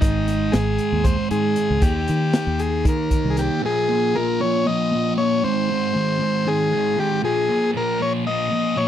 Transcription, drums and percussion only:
0.02 kick, closed hi-hat
0.28 snare, closed hi-hat
0.53 snare, closed hi-hat
0.78 closed hi-hat
1.04 kick, closed hi-hat
1.31 closed hi-hat
1.56 closed hi-hat
1.82 kick, closed hi-hat
2.08 closed hi-hat
2.33 snare, closed hi-hat
2.59 closed hi-hat
2.85 kick, closed hi-hat
3.11 kick, closed hi-hat
3.37 snare, closed hi-hat

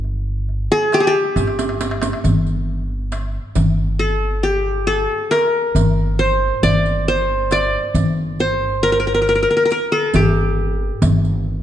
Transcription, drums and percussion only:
0.04 darbuka ka
0.49 darbuka ka
0.92 riq, darbuka tek
1.36 riq, darbuka tek
1.47 darbuka ka
1.59 riq, darbuka tek
1.69 darbuka ka
1.81 riq, darbuka tek
1.91 darbuka ka
2.02 riq, darbuka tek
2.13 darbuka ka
2.24 riq, darbuka dum
2.47 riq
3.12 riq, darbuka tek
3.55 riq, darbuka dum
4.00 riq
4.44 riq
4.88 riq
5.32 riq, darbuka tek
5.76 riq, darbuka dum
6.63 riq, darbuka dum
6.86 riq
7.51 riq, darbuka tek
7.95 riq, darbuka dum
8.39 riq
8.83 riq
9.27 riq
9.70 riq
10.14 riq, darbuka dum
11.02 riq, darbuka dum
11.25 riq

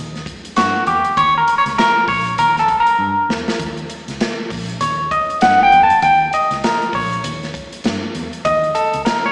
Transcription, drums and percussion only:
0.15 snare, closed hi-hat
0.26 kick, closed hi-hat
0.45 closed hi-hat
0.56 snare, closed hi-hat
0.87 closed hi-hat
1.05 closed hi-hat
1.17 kick, closed hi-hat
1.48 closed hi-hat
1.66 snare, closed hi-hat
1.79 snare, closed hi-hat
2.08 kick, open hi-hat
2.27 closed hi-hat
2.38 closed hi-hat
2.57 snare, closed hi-hat
2.68 kick, closed hi-hat
2.87 closed hi-hat
3.30 snare
3.48 snare
3.60 kick, closed hi-hat
3.77 closed hi-hat
3.90 closed hi-hat
4.08 snare, closed hi-hat
4.21 snare, closed hi-hat
4.50 kick, open hi-hat
4.69 closed hi-hat
4.81 closed hi-hat
5.11 kick, closed hi-hat
5.30 closed hi-hat
5.41 snare, closed hi-hat
5.72 closed hi-hat
5.90 closed hi-hat
6.02 kick, closed hi-hat
6.33 closed hi-hat
6.51 snare, closed hi-hat
6.64 snare, closed hi-hat
6.82 closed hi-hat
6.93 kick, open hi-hat
7.12 closed hi-hat
7.24 closed hi-hat
7.43 snare, closed hi-hat
7.54 kick, closed hi-hat
7.72 closed hi-hat
7.84 snare, closed hi-hat
8.15 closed hi-hat
8.33 closed hi-hat
8.45 kick, closed hi-hat
8.64 closed hi-hat
8.75 closed hi-hat
8.93 closed hi-hat
9.06 snare, closed hi-hat

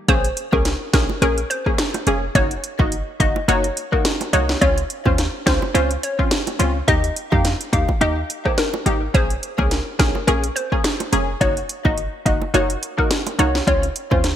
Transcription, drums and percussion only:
0.08 kick, closed hi-hat
0.24 closed hi-hat
0.37 closed hi-hat
0.53 kick, high bongo
0.65 snare, closed hi-hat
0.94 kick, snare, closed hi-hat
1.09 high bongo
1.22 closed hi-hat, high bongo
1.38 closed hi-hat
1.51 closed hi-hat
1.66 kick
1.78 snare, closed hi-hat
1.94 closed hi-hat, high bongo
2.07 closed hi-hat, low bongo
2.35 kick, closed hi-hat
2.51 closed hi-hat
2.64 closed hi-hat
2.79 kick, high bongo
2.92 closed hi-hat
3.20 kick, closed hi-hat
3.36 high bongo
3.49 closed hi-hat, high bongo
3.64 closed hi-hat
3.77 closed hi-hat
3.93 kick
4.05 snare, closed hi-hat
4.21 closed hi-hat, high bongo
4.33 closed hi-hat, low bongo
4.49 snare
4.62 kick, closed hi-hat
4.78 closed hi-hat
4.90 closed hi-hat
5.05 kick, high bongo
5.18 snare, closed hi-hat
5.47 kick, snare, closed hi-hat
5.62 high bongo
5.75 closed hi-hat, high bongo
5.91 closed hi-hat
6.03 closed hi-hat
6.19 kick
6.31 snare, closed hi-hat
6.47 closed hi-hat, high bongo
6.60 closed hi-hat, low bongo
6.88 kick, closed hi-hat
7.04 closed hi-hat
7.16 closed hi-hat
7.32 kick, high bongo
7.45 snare, closed hi-hat
7.61 closed hi-hat
7.73 kick, closed hi-hat
7.89 kick, high bongo
8.01 closed hi-hat, high bongo
8.30 closed hi-hat
8.45 kick, cross-stick
8.58 snare, closed hi-hat
8.74 high bongo
8.86 closed hi-hat, low bongo
9.14 kick, closed hi-hat
9.30 closed hi-hat
9.43 closed hi-hat
9.58 kick, high bongo
9.71 snare, closed hi-hat
10.00 kick, snare, closed hi-hat
10.15 high bongo
10.28 closed hi-hat, high bongo
10.44 closed hi-hat
10.56 closed hi-hat
10.72 kick
10.84 snare, closed hi-hat
11.00 closed hi-hat, high bongo
11.13 closed hi-hat, low bongo
11.41 kick, closed hi-hat
11.57 closed hi-hat
11.69 closed hi-hat
11.85 kick, high bongo
11.98 closed hi-hat
12.26 kick, closed hi-hat
12.42 high bongo
12.54 closed hi-hat, high bongo
12.70 closed hi-hat
12.83 closed hi-hat
12.99 kick
13.11 snare, closed hi-hat
13.27 closed hi-hat, high bongo
13.39 closed hi-hat, low bongo
13.55 snare
13.67 kick, closed hi-hat
13.83 closed hi-hat
13.96 closed hi-hat
14.11 kick, high bongo
14.24 snare, closed hi-hat

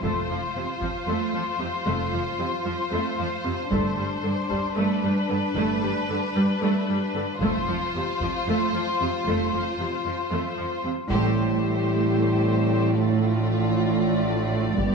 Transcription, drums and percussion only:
0.03 taiko
0.82 taiko
3.71 taiko
4.51 taiko
7.41 taiko
8.20 taiko
11.10 taiko
14.79 taiko

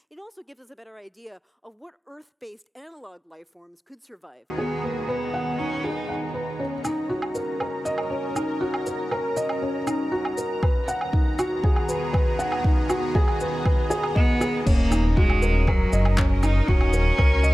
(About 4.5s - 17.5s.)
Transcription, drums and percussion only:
6.85 low woodblock, shaker
7.22 low woodblock
7.35 shaker
7.60 low woodblock
7.85 shaker
7.98 low woodblock
8.36 low woodblock, shaker
8.74 low woodblock
8.86 shaker
9.11 low woodblock
9.37 shaker
9.49 low woodblock
9.87 low woodblock, shaker
10.25 low woodblock
10.38 shaker
10.63 kick, low woodblock
10.88 shaker
11.01 low woodblock
11.13 kick
11.39 low woodblock, shaker
11.64 kick
11.76 low woodblock
11.89 shaker
12.14 kick, low woodblock
12.39 shaker
12.52 low woodblock
12.64 kick
12.90 low woodblock, shaker
13.15 kick
13.28 low woodblock
13.40 shaker
13.66 kick, low woodblock
13.91 shaker
14.03 low woodblock
14.16 kick
14.41 low woodblock, shaker
14.67 kick, crash
14.92 low woodblock, shaker
15.17 kick
15.30 low woodblock
15.42 shaker
15.67 kick, low woodblock
15.93 shaker
16.05 low woodblock
16.18 kick, clap
16.43 low woodblock, shaker
16.68 kick
16.81 low woodblock
16.93 shaker
17.18 kick, low woodblock
17.44 shaker

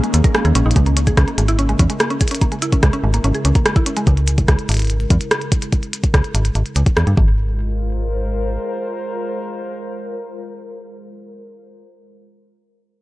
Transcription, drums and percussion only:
0.04 closed hi-hat
0.14 closed hi-hat
0.24 kick, closed hi-hat
0.35 cross-stick, closed hi-hat
0.45 closed hi-hat
0.55 closed hi-hat
0.71 closed hi-hat
0.76 kick, closed hi-hat
0.86 closed hi-hat
0.97 closed hi-hat
1.07 kick, closed hi-hat
1.17 kick, cross-stick, closed hi-hat
1.28 closed hi-hat
1.38 closed hi-hat
1.48 closed hi-hat
1.59 closed hi-hat
1.69 closed hi-hat
1.79 kick, closed hi-hat
1.90 closed hi-hat
2.00 cross-stick, closed hi-hat
2.10 closed hi-hat
2.21 kick, closed hi-hat
2.28 closed hi-hat
2.31 closed hi-hat
2.35 closed hi-hat
2.41 kick, closed hi-hat
2.52 closed hi-hat
2.62 closed hi-hat
2.72 kick, closed hi-hat
2.83 kick, cross-stick, closed hi-hat
2.93 closed hi-hat
3.14 closed hi-hat
3.24 closed hi-hat
3.35 closed hi-hat
3.45 closed hi-hat
3.55 kick, closed hi-hat
3.66 cross-stick, closed hi-hat
3.76 kick, closed hi-hat
3.86 closed hi-hat
3.97 closed hi-hat
4.07 kick, closed hi-hat
4.17 closed hi-hat
4.28 closed hi-hat
4.38 kick, closed hi-hat
4.48 kick, cross-stick, closed hi-hat
4.59 closed hi-hat
4.69 closed hi-hat
4.72 closed hi-hat
4.74 closed hi-hat
4.77 closed hi-hat
4.79 closed hi-hat
4.82 closed hi-hat
4.85 closed hi-hat
4.87 closed hi-hat
4.90 closed hi-hat
5.00 closed hi-hat
5.10 kick, closed hi-hat
5.21 closed hi-hat
5.31 cross-stick, closed hi-hat
5.42 closed hi-hat
5.52 kick, closed hi-hat
5.62 closed hi-hat
5.72 kick, closed hi-hat
5.83 closed hi-hat
5.93 closed hi-hat
6.04 kick, closed hi-hat
6.14 kick, cross-stick, closed hi-hat
6.24 closed hi-hat
6.35 closed hi-hat
6.45 closed hi-hat
6.55 closed hi-hat
6.66 closed hi-hat
6.76 closed hi-hat
6.86 kick, closed hi-hat
6.97 cross-stick, closed hi-hat
7.07 closed hi-hat
7.17 kick

